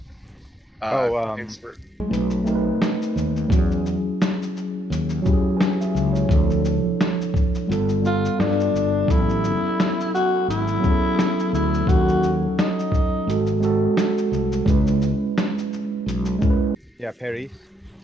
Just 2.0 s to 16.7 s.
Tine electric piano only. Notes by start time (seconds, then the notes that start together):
Already playing: F#3 A3 E4 G#4
2.08 A3 C4 D#4
2.13 B4
2.44 A3 C4 D#4
2.49 A#4
2.55 B4
3.48 F#3 C#4 E4
3.52 F#4
3.59 G#4
5.22 F#3 C#4 E4
5.27 G4
5.33 G#4
5.57 B4 G#5
5.81 G#4 E5
6.13 E4 C#5
6.29 F3 C4 D4
6.33 A4
7.67 G3 B3 F4
7.72 A4
8.02 G3 B3 F4
8.06 A4
9.06 F#3 B3 C#4
9.11 A4
10.79 F#3 B3 C#4
10.83 G#4
10.90 A4
11.85 F#3 C#4 D#4
11.90 A4
13.26 G#3 C4 F#4
13.31 A4
13.60 G#3 C4 F#4
13.65 A4
14.65 G#3 C#4 E4
14.69 B4
16.39 G#3 C#4 E4
16.44 A#4
16.50 B4